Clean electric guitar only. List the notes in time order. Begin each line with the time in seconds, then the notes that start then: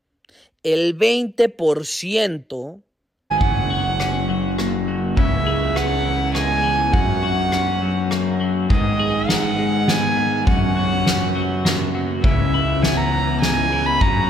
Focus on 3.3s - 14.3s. Already playing: G#3 B3 D#4 G#4
3.42 F#2
3.70 F#4
4.00 C#4
4.29 F#3
4.59 A#3
4.88 F#3
5.17 C#3
5.47 G#4
5.75 B3
6.05 E3
6.34 G#3
6.64 E3
6.93 F#2
7.23 F#4
7.53 C#4
7.82 F#3
8.11 A#3
8.40 F#3
8.70 G#2
8.99 G#4
9.29 D#4
9.59 G#3
9.88 B3
10.17 G#3
10.47 F#2
10.77 F#4
11.07 C#4
11.35 F#3
11.65 A#3
11.95 F#3
12.24 C#3
12.54 E4
12.83 B3
13.13 E3
13.42 G#3
13.72 E3
14.02 F#2